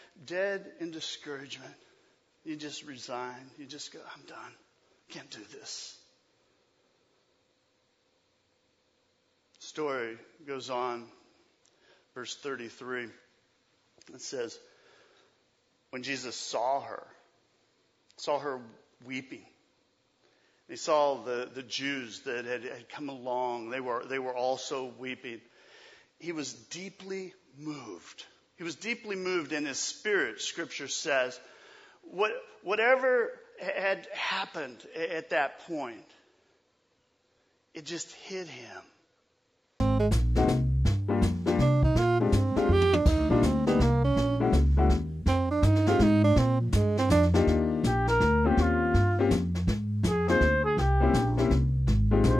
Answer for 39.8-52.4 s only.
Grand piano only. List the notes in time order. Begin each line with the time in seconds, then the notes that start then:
40.36 G#3 A#3 C4 D#4 F#4
41.08 G3 A#3 D4 F4 G4
41.46 G3 A#3 D4 F4 G4
42.20 G#3 C4 D4 F4 G4
42.56 G#3 C4 D4 F4 G4
43.30 G3 A#3 D4 D#4 F4
43.67 G3 A#3 D4 D#4 G4
44.40 G#3 A#3 C#4 E4 F#4
44.77 G#3 A#3 C#4 E4 F#4
45.87 G#3 C4 D#4 F4 G4
47.34 A#3 D4 D#4 F4 G4
48.44 A#3 C4 C#4 F4 G4
49.19 A#3 C4 C#4 F4 G4
50.28 A#3 C4 D#4 F4 G#4
51.00 A#3 C4 C#4 E4 G4
51.37 A#3 C4 C#4 E4 G4
52.11 G#3 C4 D#4 F4 G4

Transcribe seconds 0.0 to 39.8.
dead in discouragement? You just resign. You just go, I'm done. Can't do this. story goes on, verse 33. It says, when Jesus saw her, saw her weeping, he saw the, the Jews that had, had come along. They were, they were also weeping. He was deeply moved. He was deeply moved in his spirit, scripture says. What, whatever had happened at that point, it just hit him It